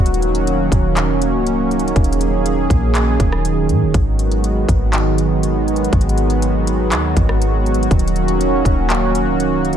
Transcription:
Already playing: 808-style bass D#1, analog synth pad D#3 F#3 A#3 C#4 F#4
0.06 closed hi-hat
0.14 closed hi-hat
0.22 closed hi-hat
0.35 closed hi-hat
0.47 closed hi-hat
0.72 808-style bass D#1, kick, closed hi-hat
0.97 clap, closed hi-hat
1.22 closed hi-hat
1.34 808-style bass C#1
1.47 closed hi-hat
1.71 closed hi-hat
1.79 closed hi-hat
1.88 closed hi-hat
1.96 808-style bass D#1, analog synth pad G#4, kick, closed hi-hat
2.04 closed hi-hat
2.13 closed hi-hat
2.21 closed hi-hat
2.46 closed hi-hat
2.70 808-style bass A#1, kick, closed hi-hat
2.95 clap, closed hi-hat
3.20 808-style bass D#1, kick, closed hi-hat
3.32 cross-stick
3.45 closed hi-hat
3.69 808-style bass A#2, closed hi-hat
3.82 808-style bass D#1
3.94 808-style bass G#1, analog synth pad F#3 G#3 B3 F#4, kick, closed hi-hat
4.19 closed hi-hat
4.32 closed hi-hat
4.44 closed hi-hat
4.69 808-style bass G#1, kick, closed hi-hat
4.93 clap, closed hi-hat
5.18 closed hi-hat
5.43 closed hi-hat
5.68 closed hi-hat
5.76 closed hi-hat
5.84 closed hi-hat
5.93 808-style bass G#1, kick, closed hi-hat
6.01 closed hi-hat
6.09 closed hi-hat
6.18 closed hi-hat
6.30 closed hi-hat
6.42 closed hi-hat
6.67 closed hi-hat
6.92 808-style bass D#2, clap, closed hi-hat
7.17 808-style bass G#1, kick, closed hi-hat
7.29 cross-stick
7.42 closed hi-hat
7.66 closed hi-hat
7.74 closed hi-hat
7.83 closed hi-hat
7.91 808-style bass D#1, analog synth pad A#3 C#4, kick, closed hi-hat
7.99 closed hi-hat
8.08 closed hi-hat
8.16 closed hi-hat
8.28 closed hi-hat
8.41 closed hi-hat
8.65 808-style bass D#1, kick, closed hi-hat
8.90 clap, closed hi-hat
9.15 closed hi-hat
9.27 808-style bass C#1
9.40 closed hi-hat
9.65 closed hi-hat
9.73 closed hi-hat

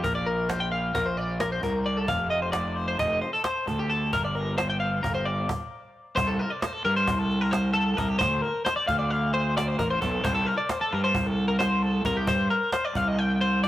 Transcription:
0.04 fingered electric bass A#1, clean electric guitar A#4, cajon bass
0.15 clean electric guitar D5
0.26 clean electric guitar A#4, cajon slap
0.49 clean electric guitar C5, cajon slap
0.60 clean electric guitar G5
0.72 clean electric guitar F5, cajon slap
0.95 fingered electric bass A#1, clean electric guitar A#4, cajon bass
1.06 clean electric guitar C5
1.17 clean electric guitar D5, cajon slap
1.40 clean electric guitar A#4, cajon slap
1.52 clean electric guitar C5
1.63 fingered electric bass C2, clean electric guitar A#4, cajon bass
1.86 clean electric guitar D5, cajon slap
1.97 clean electric guitar A4
2.08 fingered electric bass F1, clean electric guitar F5, cajon bass
2.30 clean electric guitar D#5, cajon slap
2.42 clean electric guitar C5
2.52 clean electric guitar D5, cajon slap
2.76 clean electric guitar C5, cajon slap
2.88 clean electric guitar C5
2.99 fingered electric bass F1, clean electric guitar D#5, cajon bass
3.22 clean electric guitar C5, cajon slap
3.33 clean electric guitar A4
3.44 clean electric guitar C5, cajon slap
3.67 fingered electric bass D2, clean electric guitar A4, cajon bass
3.79 clean electric guitar G4
3.90 clean electric guitar A4, cajon slap
4.13 fingered electric bass G1, clean electric guitar A#4, cajon bass
4.25 clean electric guitar D5
4.35 clean electric guitar A#4, cajon slap
4.58 clean electric guitar C5, cajon slap
4.70 clean electric guitar G5
4.80 clean electric guitar F5, cajon slap
5.03 fingered electric bass G1, clean electric guitar A#4, cajon bass
5.15 clean electric guitar C5
5.26 clean electric guitar D5, cajon slap
5.49 cajon bass, cajon slap
6.16 fingered electric bass C2, clean electric guitar C5, cajon bass
6.27 clean electric guitar A4
6.39 clean electric guitar A#4, cajon slap
6.50 clean electric guitar D5
6.61 clean electric guitar C5, cajon slap
6.73 clean electric guitar A4
6.85 fingered electric bass G2, clean electric guitar A#4, cajon slap
6.96 clean electric guitar C5
7.07 fingered electric bass C2, cajon bass
7.19 clean electric guitar A4
7.31 cajon slap
7.41 clean electric guitar A#4
7.51 clean electric guitar C5, cajon slap
7.74 clean electric guitar A4, cajon slap
7.97 fingered electric bass C2, clean electric guitar A#4, cajon bass
8.09 clean electric guitar G4
8.19 fingered electric bass D2, clean electric guitar C5, cajon bass
8.42 clean electric guitar A#4, cajon slap
8.65 clean electric guitar C5, cajon slap
8.76 clean electric guitar D5
8.88 fingered electric bass D2, clean electric guitar F5, cajon bass
8.99 clean electric guitar D5
9.11 clean electric guitar F5, cajon slap
9.34 clean electric guitar C5, cajon slap
9.57 clean electric guitar D5, cajon slap
9.68 clean electric guitar C5
9.79 fingered electric bass A1, clean electric guitar A#4, cajon bass, cajon slap
9.90 clean electric guitar C5
10.01 fingered electric bass B1, clean electric guitar A4, cajon bass
10.24 fingered electric bass C2, clean electric guitar C5, cajon bass
10.35 clean electric guitar A4
10.46 clean electric guitar A#4, cajon slap
10.58 clean electric guitar D5
10.69 clean electric guitar C5, cajon slap
10.81 clean electric guitar A4
10.93 fingered electric bass G2, clean electric guitar A#4, cajon slap
11.04 clean electric guitar C5
11.14 fingered electric bass C2, cajon bass
11.27 clean electric guitar A4
11.38 cajon slap
11.48 clean electric guitar A#4
11.59 clean electric guitar C5, cajon slap
11.82 clean electric guitar A4, cajon slap
12.04 fingered electric bass C2, clean electric guitar A#4, cajon bass
12.17 clean electric guitar G4
12.27 fingered electric bass G2, clean electric guitar C5, cajon bass
12.49 clean electric guitar A#4, cajon slap
12.72 clean electric guitar C5, cajon slap
12.85 clean electric guitar D5
12.95 fingered electric bass C2, clean electric guitar F5, cajon bass
13.08 clean electric guitar D#5
13.18 clean electric guitar G5, cajon slap
13.41 clean electric guitar C5, cajon slap
13.64 clean electric guitar D5, cajon slap

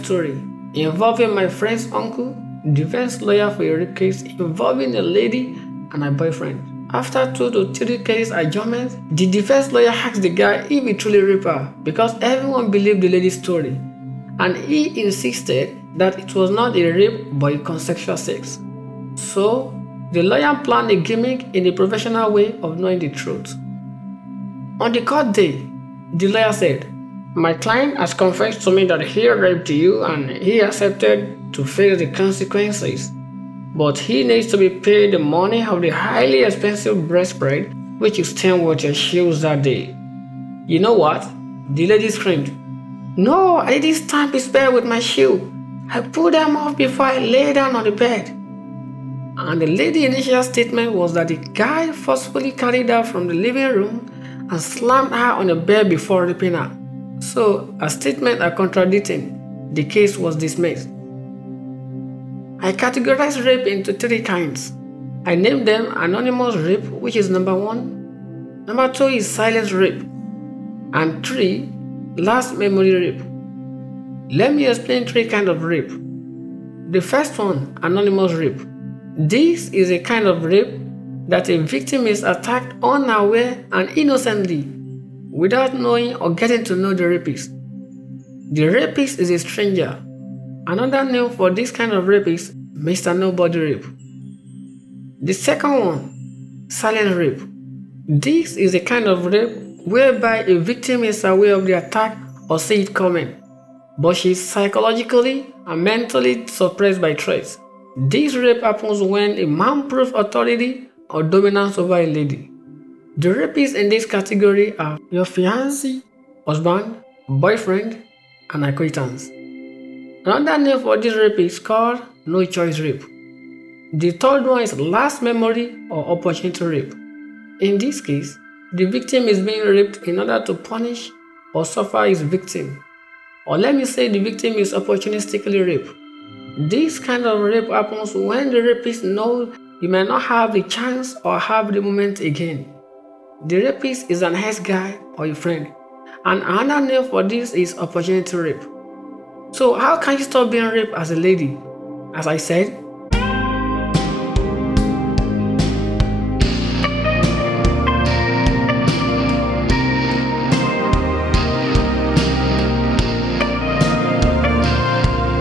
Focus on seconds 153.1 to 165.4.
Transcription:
Already playing: clean electric guitar D#3 A#3 D#4
153.12 analog synth bass G#1, analog synth pad D#3 G#3 C4 G4, clean electric guitar G#3 G4, pedal steel guitar C5, kick, closed hi-hat
153.33 clean electric guitar C4
153.54 clean electric guitar G4
153.74 clean electric guitar D#4
153.94 clean electric guitar G4, snare, closed hi-hat
154.16 clean electric guitar D#4
154.36 analog synth bass C2, clean electric guitar G4, kick
154.57 clean electric guitar C4
154.77 clean electric guitar G#3 G4, kick, closed hi-hat
154.98 clean electric guitar C4
155.18 analog synth bass G#1, clean electric guitar G4, kick
155.39 clean electric guitar D#4
155.59 analog synth bass G#1, clean electric guitar G4, snare, closed hi-hat
155.80 clean electric guitar D#4
156.00 analog synth bass G#1, clean electric guitar G4, kick
156.21 clean electric guitar C4
156.40 analog synth bass A#1, overdriven electric guitar A#2 D3 F3 C4, clean electric guitar A#2, analog synth pad C4 F4 A#4 D5, kick, crash
156.45 overdriven electric guitar D4
156.62 clean electric guitar C4
156.83 clean electric guitar A#3, pedal steel guitar D5, ride
157.03 clean electric guitar C4, pedal steel guitar D#5
157.23 clean electric guitar A#3, pedal steel guitar D5, snare, ride, tambourine
157.44 clean electric guitar F4
157.64 analog synth bass D2, clean electric guitar A#3, kick, ride
157.86 clean electric guitar F4, pedal steel guitar C5
158.05 clean electric guitar A#2, overdriven electric guitar D3 F3 C4 D4, pedal steel guitar A#4, ride
158.26 clean electric guitar C4
158.47 analog synth bass C2, clean electric guitar A#3, kick, ride
158.68 clean electric guitar C4, pedal steel guitar D5
158.87 overdriven electric guitar D3 F3 C4 D4, clean electric guitar A#3, pedal steel guitar D5, snare, ride, tambourine
159.08 clean electric guitar F4
159.29 clean electric guitar A#3, ride
159.49 clean electric guitar F4
159.69 analog synth bass C2, overdriven electric guitar C3 G3 A#3, clean electric guitar C3, analog synth pad G4 D#5, pedal steel guitar A#4, kick, ride
159.74 overdriven electric guitar D#4
159.90 clean electric guitar D#4
160.11 clean electric guitar A#3, ride
160.31 clean electric guitar D#4
160.52 clean electric guitar A#3, pedal steel guitar C5, snare, ride, tambourine
160.72 clean electric guitar G4
160.93 analog synth bass D#2, clean electric guitar A#3, kick, ride
161.13 clean electric guitar G4
161.33 overdriven electric guitar C3 G3 A#3 D#4, clean electric guitar C3, kick, ride
161.55 clean electric guitar D#4
161.75 analog synth bass C2, clean electric guitar A#3, kick, ride
161.96 clean electric guitar D#4
162.15 overdriven electric guitar C3 G3 A#3 D#4, clean electric guitar A#3, snare, ride, tambourine
162.37 clean electric guitar G4
162.57 clean electric guitar A#3, ride
162.78 clean electric guitar G4
162.97 analog synth bass A#1, overdriven electric guitar A#2 D3 F3 C4, clean electric guitar A#2, analog synth pad D3 C5 F5, kick, ride
163.19 clean electric guitar C4
163.39 clean electric guitar A#3, pedal steel guitar D5, ride
163.60 clean electric guitar C4, pedal steel guitar D#5
163.81 clean electric guitar A#3, snare, ride, tambourine
164.01 clean electric guitar F4
164.22 analog synth bass D2, clean electric guitar A#3, kick, ride
164.43 clean electric guitar F4, pedal steel guitar D5
164.62 clean electric guitar A#2, overdriven electric guitar D3 F3 C4 D4, pedal steel guitar C5, ride
164.84 clean electric guitar C4
165.04 analog synth bass C2, clean electric guitar A#3, kick, ride
165.25 clean electric guitar C4

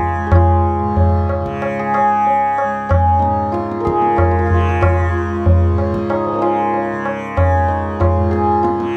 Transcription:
Already playing: tanpura C#2 G#2 C#3, santur C#4 D#4 F4 G#4
0.00 tabla ge
0.16 tanpura C#2
0.27 santur G#4
0.32 santur F4, tabla na, tabla ge
0.79 tanpura G#2
0.97 tabla tin, tabla ge
1.29 tabla na
1.41 tanpura C#3
1.46 tabla ke
1.62 tabla na
1.79 santur G#4
1.94 santur G#4, tabla na
2.02 tanpura C#3
2.27 tabla tin
2.58 tabla na
2.63 tanpura C#2
2.89 santur C#4, tabla na, tabla ge
3.19 santur D#4, tabla te
3.24 tanpura G#2
3.52 santur F4, tabla te
3.72 tabla te
3.80 santur A#4
3.85 tanpura C#3, santur G#4, tabla ke
4.02 tabla te
4.16 santur F4, tabla na, tabla ge
4.24 santur F4
4.31 santur F4
4.39 santur F4
4.46 tanpura C#3, santur F4
4.50 santur F4, tabla ge
4.60 santur F4
4.69 santur F4
4.81 santur F4, tabla na, tabla ge
5.09 tanpura C#2
5.46 tabla tin, tabla ge
5.70 tanpura G#2
5.78 tabla na
5.94 tabla ke
6.09 santur D#4, tabla na
6.25 santur F3 G#3
6.32 tanpura C#3, santur A#3 C#4
6.39 santur D#4 F4, tabla na
6.74 tabla tin
6.93 tanpura C#3
7.05 tabla na
7.37 santur C#4, tabla na, tabla ge
7.53 tanpura C#2
7.68 santur D#4
8.00 santur F4, tabla na, tabla ge
8.16 tanpura G#2
8.31 santur G#4, tabla te
8.63 santur F4, tabla te
8.76 tanpura C#3, tabla te

